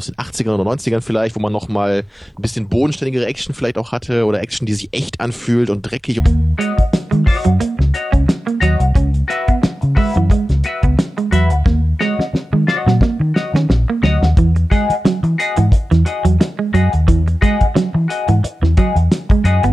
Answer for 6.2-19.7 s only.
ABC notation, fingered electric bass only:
X:1
M:4/4
L:1/16
Q:"Swing 16ths" 1/4=89
K:Elyd
V:1 name="Fingered electric bass" clef=bass
D,,2 z3 D, z F,, z C,, z C,, z2 D,, ^B,,, | C,,2 z3 C, z F,, z C,, z C,, z2 E,, =D,, | D,,2 z3 D, z A,, z D, z D, A,,, z =D,, ^D,, | E,,2 z3 E, z G,, z E,, z E,, z2 F,, D,, |
E,,2 z3 E, z G,, z E,, z E,, z2 F,, =G,,, |]